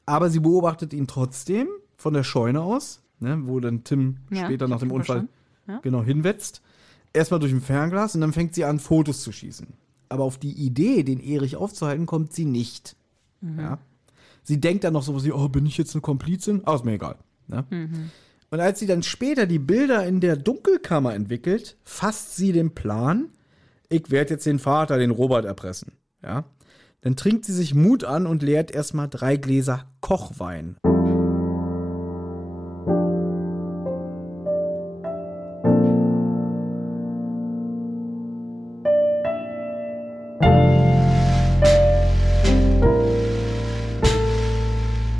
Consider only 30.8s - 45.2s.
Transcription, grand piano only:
30.84 35.64 F2 soft
30.84 32.85 F3 soft
30.84 35.65 G3 soft
30.84 35.65 E4 soft
30.84 35.63 A4 soft
32.87 35.63 F3 soft
32.87 35.63 D4 soft
32.87 35.66 G4 soft
33.86 34.71 C5 soft
34.46 35.42 D5 soft
35.04 35.90 E5 soft
35.64 40.44 A#2 soft
35.64 40.44 F3 soft
35.64 40.44 C4 soft
35.64 40.44 D4 soft
35.64 40.44 A4 medium
38.85 39.25 D5 medium
39.25 40.48 E5 medium
40.40 45.19 E3 soft
40.40 42.42 G3 soft
40.40 41.67 F5 medium
40.45 45.18 F3 soft
40.45 42.81 A4 medium
40.52 45.19 D4 soft
41.62 42.79 D5 medium
42.43 45.19 G3 soft
42.43 45.19 C4 soft
42.82 45.19 E4 soft
42.82 43.99 A#4 medium
44.02 45.19 A4 medium

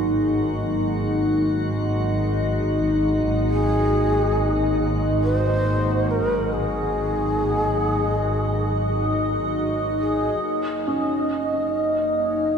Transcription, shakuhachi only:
3.51 4.76 G#4 loud
5.23 6.12 C5 loud
6.11 6.55 A#4 medium
6.53 9.56 G#4 medium
10.00 10.45 G#4 medium
10.43 10.88 A#4 medium
10.86 12.21 D#5 medium
12.19 12.58 C#5 medium

